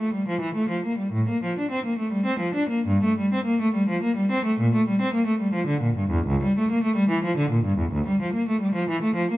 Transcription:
0.00 0.14 A3 medium
0.14 0.28 G3 soft
0.28 0.42 F3 soft
0.41 0.56 E3 soft
0.55 0.70 A3 medium
0.69 0.84 F3 soft
0.85 0.99 A#3 medium
0.98 1.12 G3 soft
1.12 1.27 A2 medium
1.29 1.42 A#3 soft
1.43 1.56 F3 soft
1.59 1.71 D4 soft
1.71 1.84 C4 medium
1.85 1.98 A#3 soft
1.99 2.12 A3 soft
2.12 2.26 G3 medium
2.26 2.40 C4 medium
2.40 2.55 F3 medium
2.55 2.70 D4 medium
2.70 2.85 A#3 medium
2.87 3.01 G2 medium
3.04 3.17 A3 medium
3.18 3.32 G3 medium
3.34 3.46 C4 medium
3.45 3.59 A#3 medium
3.61 3.74 A3 medium
3.74 3.88 G3 medium
3.89 4.02 F3 medium
4.03 4.16 A#3 medium
4.16 4.30 G3 medium
4.31 4.44 C4 medium
4.45 4.58 A3 medium
4.60 4.72 A#2 medium
4.75 4.87 A3 medium
4.88 5.00 G3 medium
5.01 5.13 C4 medium
5.14 5.26 A#3 medium
5.27 5.39 A3 medium
5.40 5.53 G3 medium
5.54 5.67 F3 medium
5.67 5.81 D3 medium
5.81 5.95 A#2 medium
5.96 6.10 G2 medium
6.11 6.25 E2 medium
6.27 6.40 C#2 medium
6.43 6.56 G3 medium
6.58 6.70 A3 medium
6.71 6.83 A#3 medium
6.83 6.96 A3 medium
6.96 7.09 G3 medium
7.10 7.23 E3 medium
7.24 7.37 F3 medium
7.37 7.51 D3 medium
7.51 7.64 A#2 medium
7.65 7.78 G2 medium
7.78 7.92 E2 medium
7.92 8.06 D2 medium
8.07 8.20 G3 medium
8.21 8.34 F3 medium
8.34 8.47 A#3 medium
8.48 8.61 A3 medium
8.61 8.75 G3 medium
8.74 8.88 F3 medium
8.89 9.03 E3 medium
9.02 9.16 A3 medium
9.15 9.30 F3 medium
9.31 9.37 A#3 medium

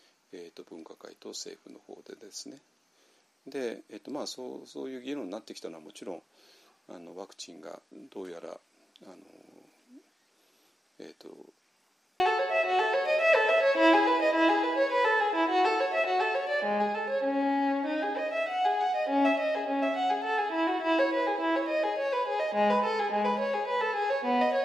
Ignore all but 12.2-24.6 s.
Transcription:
12.26 12.40 A4 medium
12.39 12.53 C#5 medium
12.52 12.66 E5 medium
12.66 12.80 F#4 medium
12.79 12.94 A4 medium
12.94 13.08 C#5 medium
13.08 13.22 D#5 medium
13.21 13.36 E5 medium
13.35 13.50 A4 medium
13.49 13.64 E5 medium
13.63 13.78 C#5 medium
13.78 13.92 E4 medium
13.93 14.07 G#4 medium
14.07 14.21 B4 medium
14.22 14.36 D#5 medium
14.35 14.49 E4 medium
14.49 14.63 G#4 medium
14.63 14.78 B4 medium
14.77 14.91 C#5 medium
14.92 15.06 B4 medium
15.05 15.20 A4 medium
15.21 15.35 G#4 medium
15.36 15.50 E4 medium
15.49 15.64 F#4 medium
15.65 15.79 A4 medium
15.80 15.94 C#5 medium
15.94 16.08 E5 medium
16.07 16.21 F#4 medium
16.20 16.35 A4 medium
16.35 16.50 C#5 medium
16.49 16.64 D5 medium
16.65 16.79 G#3 medium
16.80 16.95 G#4 medium
16.95 17.10 A4 medium
17.10 17.25 C#5 medium
17.24 17.86 C#4 medium
17.86 18.02 D#4 medium
18.03 18.19 G#4 soft
18.18 18.34 D#5 soft
18.33 18.49 E5 medium
18.49 18.64 F#5 medium
18.65 18.81 G#4 soft
18.81 18.96 F#5 medium
18.96 19.11 D#5 medium
19.10 19.24 C#4 medium
19.26 19.40 E5 medium
19.40 19.54 D#5 medium
19.55 19.69 G#4 medium
19.68 19.82 C#4 medium
19.83 19.97 E5 medium
19.96 20.10 F#5 medium
20.10 20.24 G#4 medium
20.24 20.38 A4 medium
20.38 20.53 G#4 medium
20.52 20.67 E4 medium
20.67 20.83 F#4 medium
20.82 20.97 E4 medium
20.99 21.13 C#5 medium
21.14 21.27 B4 medium
21.27 21.42 G#4 medium
21.41 21.55 E4 medium
21.56 21.70 C#5 medium
21.68 21.83 D#5 medium
21.83 21.98 G#4 medium
21.98 22.12 C#5 medium
22.13 22.27 B4 medium
22.28 22.41 G#4 medium
22.40 22.54 D#5 medium
22.55 22.69 G#3 medium
22.70 22.84 B4 medium
22.84 22.98 A4 medium
23.00 23.13 G#4 medium
23.12 23.26 G#3 medium
23.25 23.39 B4 medium
23.39 23.53 C#5 medium
23.54 23.67 G#4 medium
23.68 23.81 B4 medium
23.81 23.95 A4 medium
23.96 24.10 G#4 medium
24.10 24.25 C#5 medium
24.25 24.39 B3 medium
24.41 24.55 D#5 medium
24.54 24.64 C#5 medium

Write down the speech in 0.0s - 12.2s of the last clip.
えーと、分科会と政府の方でですね。で、えーとまあ、そうそういう議論になってきたのはもちろんあのワクチンがどうやらあの、えーと、